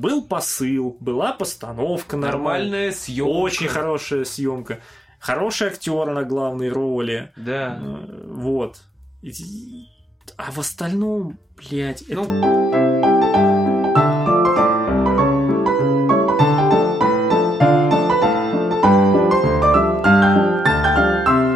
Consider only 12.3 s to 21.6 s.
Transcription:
Already playing: A4
12.43 G3 C4 E4 G4 G5
12.72 C3 E4 C5 E5
13.03 G3 C4 E4 G4 G5
13.22 A4 A5
13.34 G2 G4 E5 G5
13.65 G3 C4 E4
13.84 G4 G5
13.95 D3 E5 A5 E6
14.26 F3 A3 F4 D5 D6
14.45 C5 C6
14.56 A2 D5 A5 D6
14.88 C2 C3
15.06 B4 B5
15.18 C#3 C#5 A5 C#6
15.48 G3 A3 E4
15.66 B4 B5
15.79 C#3
16.09 G3 A3 E4 C#5 C#6
16.28 B4 B5
16.39 D3 A4 A5
16.58 G4 G5
16.71 F3 A3 D4 A4 A5
17.01 A2 B4 B5
17.30 F3 A3 D4 A4 A5
17.60 D3 F4 D5 F5
17.91 F3 A3 D4 A4 A5
18.10 B4 B5
18.22 A2 A4 F5 A5
18.52 F3 A3 D4
18.71 A4 A5
18.83 G2 B4 G5 B5
19.14 F3 G3 D4
19.31 C5 C6
19.43 D2
19.62 D5 D6
19.74 F3 G3 D4 E5 E6
20.04 G2 F5 F6
20.22 G5 G6
20.35 F3 G3 D4
20.66 D2 A5 A6
20.84 G5 G6
20.96 F3 G3 D4 F5 F6
21.26 C3 E5 C6 E6

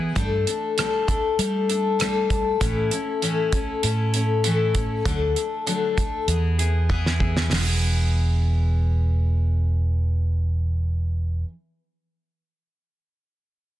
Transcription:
Already playing: E3 B3 E4 G#4
0.15 G2 G3 A3 D4 A4, kick, closed hi-hat
0.47 A3 D4 A4, closed hi-hat
0.78 G3 A3 D4 A4, cross-stick, closed hi-hat
1.07 A3 D4 A4, kick, closed hi-hat
1.39 G3 A3 D4 A4, closed hi-hat
1.69 A3 D4 A4, closed hi-hat
1.99 G3 A3 D4 A4, cross-stick, closed hi-hat
2.30 A3 D4 A4, kick, closed hi-hat
2.60 A2 E3 A3 C#4 E4 A4, kick, closed hi-hat
2.91 A3 C#4 E4 A4, closed hi-hat
3.22 A2 E3 A3 C#4 E4 A4, closed hi-hat
3.53 A3 C#4 E4 A4, kick, closed hi-hat
3.83 A2 A3 C#4 E4 A4, closed hi-hat
4.14 A3 C#4 E4 A4, closed hi-hat
4.44 A2 E3 A3 C#4 E4 A4, closed hi-hat
4.75 A3 C#4 E4 A4, kick, closed hi-hat
5.05 D2 D3 F#3 A3 D4 A4, kick, closed hi-hat
5.36 A3 D4 A4, closed hi-hat
5.66 D3 F#3 A3 D4 A4, closed hi-hat
5.97 A3 D4 A4, kick, closed hi-hat
6.28 E2 E3 B3 E4 G#4, closed hi-hat
6.58 B3 E4 G#4, closed hi-hat
6.89 E3 B3 E4 G#4, kick
7.06 snare
7.20 B3 E4 G#4, kick
7.37 snare
7.46 E1 E3
7.51 B3, snare, open hi-hat
7.56 E4
7.60 G#4

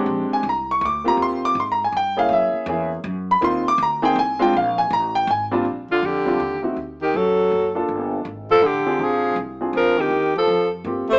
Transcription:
Already playing: G#3 C4 D4 G4
0.06 A#1
0.29 muted upright bass stroke
0.33 G#5
0.43 C2
0.49 A#5
0.71 C#6
0.81 D2 C#6
0.85 D6
1.04 A#3 C4 F4 G4 A#5
1.17 D#2
1.22 C6
1.45 D6
1.55 G#2
1.60 C6
1.72 A#5
1.84 G#5
1.92 G2
1.97 G5
2.17 A#3 C#4 E4 G#4 F5
2.29 F#2
2.33 E5
2.53 muted upright bass stroke
2.66 E2 A#3 C#4 E4 G#4
3.04 F#2
3.31 B5
3.41 D#2 A#3 C4 D#4 F4 C6
3.68 D6
3.78 D2
3.83 A#5
4.02 A#3 C4 D#4 G#4 G5
4.15 C2 G#5
4.39 G#3 C4 D4 F4 G5
4.53 A#1 F5
4.78 G#5
4.91 A1 A#5
5.15 G5
5.27 G#1 G#5
5.51 A#2 G3 C4 D4 F4
5.65 A#1
5.89 D3 F4, muted upright bass stroke
6.03 F2 D3 G4
6.25 G3 C4 D4 F4
6.40 D#2
6.62 A3 C4 D#4 F#4
6.77 D2
7.02 D#3 G4
7.14 F#2 F#3 A4
7.51 F#1
7.75 A#3 D4 F4 A4
7.88 G1
8.25 G#1
8.51 F3 A4
8.62 A1 D3
8.67 G4
8.85 C4 D4 F4 G#4, muted upright bass stroke
8.99 A#1 F3
9.04 G#4
9.36 C2
9.61 C4 D4 F4 G#4
9.73 D2 F3 A#4
9.99 D#3 G4
10.10 D#2
10.36 F3 A4
10.47 F2
10.84 G2 A#3 C4 F4 G4
11.09 A3 C5, muted upright bass stroke

